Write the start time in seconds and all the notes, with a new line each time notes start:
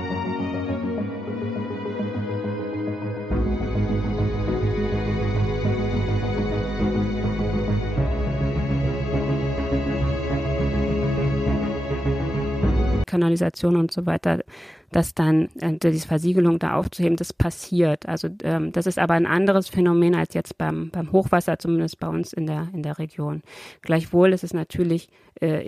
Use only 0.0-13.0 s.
Already playing: A#3 C#4 F#4 A#4 A#5
0.10 F#2 F#3
0.25 F#2 F#4
0.40 F#2 C#4 D#5
0.54 F#2 F#3
0.68 F#2 C#4 C#5
0.83 F#2 C#4 A#4
0.97 G#2 G#3 D#4 G#4 B4
1.26 G#2 G#4
1.42 G#2 G#4
1.56 G#2 G#3
1.70 G#2 G#4
1.85 G#2 G#4
1.99 G#2 G#3
2.15 G#2 B3
2.29 G#2 G#4
2.44 G#2 G#3
2.59 G#2 G#4
2.73 G#2 D#4
2.87 G#2 G#3
3.02 G#2 D#4
3.16 G#2 D#4
3.30 G#1 G#2 D#3 G#3 B3 F#4 G#4 B4 F#5, taiko
3.46 G#3
3.59 G#1 G#2 F#3 B3
3.75 G#2 D#3 G#3
3.89 G#1 G#2 G#3 B3
4.04 G#2 F#3 G#3 D#4
4.18 G#1 G#2 D#3 G#3, taiko
4.34 G#2
4.47 G#1 G#2 D#3 G#3 B3 F#4
4.62 G#2 G#3 B3
4.77 G#3
4.92 G#2 D#3 G#3
5.06 G#1 G#2 G#3 F#4
5.21 G#2 F#3 F#4
5.34 G#1 G#2 D#3 G#3
5.49 G#2
5.63 G#1 G#2 D#3 G#3 B3 F#4
5.78 G#3
5.93 G#1 G#2 F#3 B3
6.08 G#2 D#3 G#3
6.22 G#1 G#2 G#3 B3
6.37 G#2 F#3 G#3 D#4
6.51 G#1 G#2 D#3 G#3
6.66 G#2
6.80 G#1 G#2 D#3 G#3 B3 F#4
6.94 G#2 G#3 B3
7.11 G#3
7.23 G#2 D#3 G#3
7.39 G#1 G#2 G#3 F#4
7.53 G#2 F#3 F#4
7.68 G#1 G#2 D#3 G#3
7.83 G#2
7.97 C#2 C#3 G#3 E4 G#4 C#5 E5, taiko
8.12 C#3
8.26 C#2 C#3 E3
8.41 C#2 C#3
8.55 C#2 C#3 E3 G#3
8.70 C#3 E3 G#3
8.83 C#2 C#3
8.99 C#2
9.12 C#2 C#3 G#3 E4
9.28 C#2 C#3 E3 G#3
9.43 C#3
9.57 C#2 C#3
9.72 C#2 C#3 G#3 C#4
9.86 C#2 C#3 E3 C#4
10.00 C#2 C#3
10.16 C#2
10.30 C#2 C#3 G#3 E4
10.45 C#3
10.59 C#2 C#3 E3
10.73 C#2 C#3
10.88 C#2 C#3 E3 G#3
11.02 C#3 E3 G#3
11.17 C#2 C#3
11.31 C#2
11.46 C#2 C#3 G#3 E4
11.61 C#2 C#3 E3 G#3
11.75 C#3
11.90 C#2 C#3
12.04 C#2 C#3 G#3 C#4
12.20 C#2 C#3 E3 C#4
12.34 C#2 C#3
12.49 C#2
12.62 G#1 G#2 D#3 G#3 B3 F#4 G#4 B4 F#5, taiko
12.79 G#3
12.92 G#1 G#2 F#3 B3